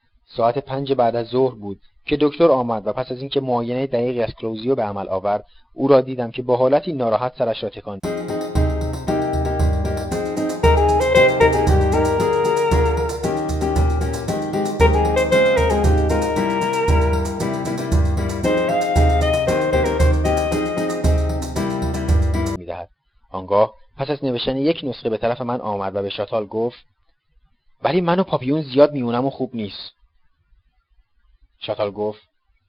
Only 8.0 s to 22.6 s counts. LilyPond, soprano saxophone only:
\new Staff \with { instrumentName = "Soprano saxophone" } { \time 4/4 \key f \minor \tempo 4 = 115 r1 | r4 bes'16 aes'8 c''16 c''8 bes'16 aes'16 g'8 bes'8~ | bes'2~ bes'8 r4. | r4 bes'16 aes'8 c''16 c''8 bes'16 aes'16 g'8 bes'8~ |
bes'2~ bes'8 r4. | c''8 f''4 ees''8 c''8 c''16 bes'16 c''8 ees''8~ | ees''4 r2. | }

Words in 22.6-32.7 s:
می‌دهد. آنگاه پس از نوشتن یک نسخه به طرف من آمد و به شاتال گفت ولی من و پاپیون زیاد میونه‌مون خوب نیست. شاتال گفت